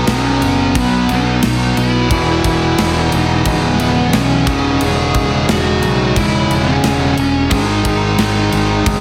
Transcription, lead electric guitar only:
0.10 C#4
0.77 B3
1.11 D#4
1.78 E4
3.05 D#4
3.73 G#3
3.80 B3
4.14 C#4
4.82 G#4
5.51 F#4
6.18 E4
6.64 C#4
7.08 C#4
7.54 D#4

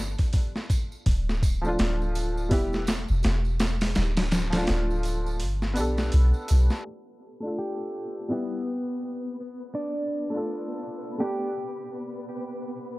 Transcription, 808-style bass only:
Already playing: G1
1.07 D1
1.80 D1
2.52 E1
3.10 E1
3.25 E1
3.97 D1
4.70 D1
5.42 G1
5.78 B1
6.14 B1
6.51 B1

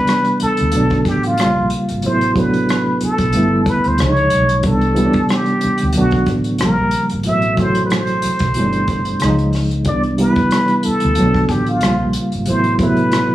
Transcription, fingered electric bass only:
0.42 muted fingered electric bass stroke
0.61 D2
0.75 B1
1.07 A1
1.40 A#1
1.58 A#1
1.91 G#1
2.05 A1
3.03 muted fingered electric bass stroke
3.20 B1
3.36 G1
3.67 muted fingered electric bass stroke
3.86 D2
4.01 C#2
4.34 B1
4.65 C2
5.15 muted fingered electric bass stroke
5.65 muted fingered electric bass stroke
5.83 D2
5.97 B1
6.28 A1
6.62 A#1
6.81 A#1
7.13 G#1
7.28 A1
8.25 muted fingered electric bass stroke
8.42 B1
8.58 G1
9.23 C#2
9.87 C2
10.38 muted fingered electric bass stroke
10.87 muted fingered electric bass stroke
11.04 D2
11.19 B1
11.50 A1
11.84 A#1
12.02 A#1
12.35 G#1
12.49 A1

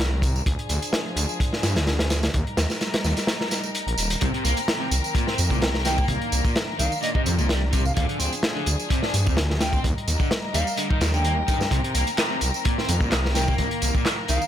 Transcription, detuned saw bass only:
Already playing: C2
0.46 D2
0.70 D2
1.16 D2
1.63 G2
1.76 D2
2.34 D#2
2.57 D#2
3.04 D#2
3.87 A#1
3.98 D#1
4.22 C2
4.45 C2
4.91 C2
5.38 F2
5.50 C2
6.08 C2
6.32 C2
6.79 C2
7.26 F2
7.39 C2
7.97 D2
8.20 D2
8.67 D2
9.14 G2
9.27 D2
9.84 D#2
10.07 D#2
10.54 D#2
11.01 D#2
11.48 G2
11.71 C2
11.95 C2
12.41 C2
12.89 F2
13.01 C2
13.59 C2
13.82 C2
14.29 C2

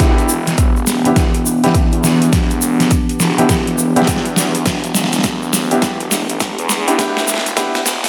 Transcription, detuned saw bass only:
0.00 E1
0.29 E1
0.58 E1
1.16 E1
1.63 A1
1.92 E2
2.33 E1
2.62 E1
3.20 E1
3.49 E1
3.96 E2
4.66 E1
4.95 E1
5.24 E1
5.82 E1
6.30 A1
6.59 E2
6.99 E1
7.28 E1
7.86 E1

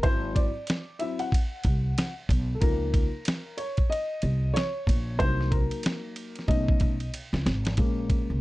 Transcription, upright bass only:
0.04 G#1
1.65 C2
2.29 B1
2.62 C#2
4.23 C2
4.87 A#1
5.20 C2
6.48 B1
6.81 B1
7.33 C#2
7.46 G#1
7.78 A#1
8.30 C2

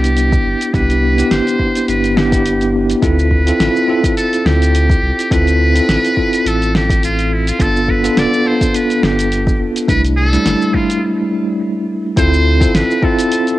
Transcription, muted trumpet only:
Already playing: G4
0.74 B4
1.31 C5
1.89 B4
2.18 G4
3.03 B4
4.17 A4
4.46 G4
5.32 B4
6.47 A4
6.76 G4
7.05 F4
7.33 E4
7.49 F4
7.62 A4
7.90 B4
8.19 D5
8.47 C5
8.76 B4
9.04 G4
9.89 B4
10.17 A4
10.75 F4
12.18 C5
12.76 B4
13.04 A4

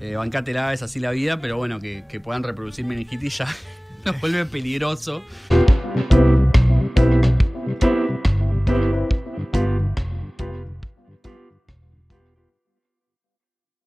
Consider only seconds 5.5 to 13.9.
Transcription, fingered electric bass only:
6.12 C2
6.55 B1
6.97 B1
8.26 G1
9.55 G1
9.98 F1
10.40 F1
11.69 E1

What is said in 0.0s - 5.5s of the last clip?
Eh, bancátela, es así la vida, pero bueno, que, que puedan reproducir meningitis ya los vuelve peligroso.